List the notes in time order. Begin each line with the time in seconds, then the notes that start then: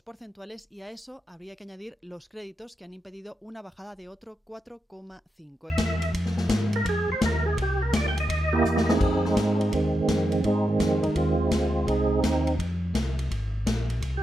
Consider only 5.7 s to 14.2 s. Already playing: E5
5.78 E2, kick, snare, hi-hat pedal, ride
6.02 ride
6.13 F2, kick, ride
6.26 snare
6.37 snare
6.49 G#2, kick, snare, hi-hat pedal, ride
6.73 A#4, ride
6.85 F2 G#4, kick, ride
7.08 F2 C5
7.21 D#2, kick, snare, hi-hat pedal, ride
7.26 A#4
7.46 G#4
7.57 C2, kick, ride
7.62 G4
7.82 A#4
7.93 D2 D5, kick, snare, hi-hat pedal, ride
8.08 G5
8.17 D#5, ride
8.29 D#2, kick, ride
8.53 A#3 E4 G4
8.64 E2, hi-hat pedal
8.77 G4, snare
8.89 C4 D#4 G#4, snare
9.00 F2, kick, crash
9.25 G#3 C4 D#4, snare
9.36 G#2, kick, snare, hi-hat pedal, ride
9.55 D4
9.60 D#4, ride
9.72 D#2 D#3 G#3 C4, kick, ride
9.95 D#2
10.08 F2 C4, kick, snare, hi-hat pedal, ride
10.32 C4, ride
10.44 G#2 G#3 C4 D#4, kick, ride
10.68 D#3 G#3 C4
10.79 F2, kick, snare, hi-hat pedal, ride
11.03 F2 D#4, ride
11.15 D#2 G#3 C4 F4, kick, ride
11.48 D2 E4 F4, kick, snare, hi-hat pedal, ride
11.52 G#3 C4
11.87 C2 C4 D#4 G#4, kick, ride
12.23 D#2, kick, snare, hi-hat pedal, ride
12.47 ride
12.59 F2, kick, ride
12.94 C2, kick, snare, hi-hat pedal, ride
13.19 ride
13.31 G#1, kick, ride
13.66 A#1, kick, snare, hi-hat pedal, ride
13.90 ride
14.02 C2, kick, ride
14.17 G4